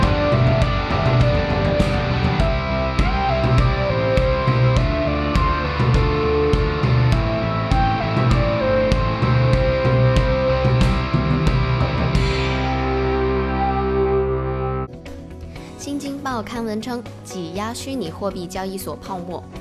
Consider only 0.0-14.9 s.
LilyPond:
<<
  \new Staff \with { instrumentName = "Analog synth lead" } { \time 4/4 \key c \major \tempo 4 = 102 d''8 e''8 d''8 e''8 d''4. r8 | e''4 g''8 e''8 d''8 c''8 c''4 | e''8 d''8 c''8 b'8 a'4. r8 | e''4 g''8 e''8 d''8 c''4 c''8~ |
c''2. r4 | g'1 | }
  \new Staff \with { instrumentName = "Overdriven electric guitar" } { \time 4/4 \key c \major <g b d'>4 <g b d'>8 <g b d'>8 <g b d'>4 <g b d'>8 <g b d'>8 | r1 | r1 | r1 |
r1 | r1 | }
  \new Staff \with { instrumentName = "Overdriven electric guitar" } { \time 4/4 \key c \major <g, d g b d'>4 <g, d g b d'>8 <g, d g b d'>8 <g, d g b d'>4 <g, d g b d'>8 <g, d g b d'>8 | <c g c' e'>4 <c g c' e'>8 <c g c' e'>8 <c g c' e'>4 <c g c' e'>8 <c g c' e'>8 | <d a d' f'>4 <d a d' f'>8 <d a d' f'>8 <d a d' f'>4 <d a d' f'>8 <d a d' f'>8 | <a, e a c' e'>4 <a, e a c' e'>8 <a, e a c' e'>8 <a, e a c' e'>4 <a, e a c' e'>8 <a, e a c' e'>8 |
<c g c' e'>4 <c g c' e'>8 <c g c' e'>8 <c g c' e'>4 <c g c' e'>8 <c g c' e'>8 | <c g c' e'>1 | }
  \new Staff \with { instrumentName = "Picked electric bass" } { \clef bass \time 4/4 \key c \major g,,8 g,,8 g,,8 g,,8 g,,8 g,,8 g,,8 b,,8 | c,8 c,8 c,8 c,8 c,8 a,,8 c,8 c,8 | d,8 d,8 d,8 d,8 d,8 d,8 d,8 d,8 | a,,8 a,,8 a,,8 a,,8 a,,8 g,,8 a,,8 d,8 |
c,8 c,8 c,8 c,8 c,8 c,8 c,8 c,8 | c,1 | }
  \new DrumStaff \with { instrumentName = "Drums" } \drummode { \time 4/4 <bd tomfh>8 toml16 tomfh16 bd8 tomfh16 toml16 <bd tomfh>16 tomfh16 tomfh16 tomfh16 <bd sn toml>16 tomfh8 tomfh16 | bd4 bd8. toml16 bd4 bd8 toml8 | bd4 bd8. toml16 bd4 bd8 toml8 | bd4 bd8. toml16 bd4 bd8 toml8 |
bd8 toml8 bd8. toml16 <bd sn>8 tommh16 tommh16 <bd toml>8 tomfh16 tomfh16 | <cymc bd>4 r4 r4 r4 | }
>>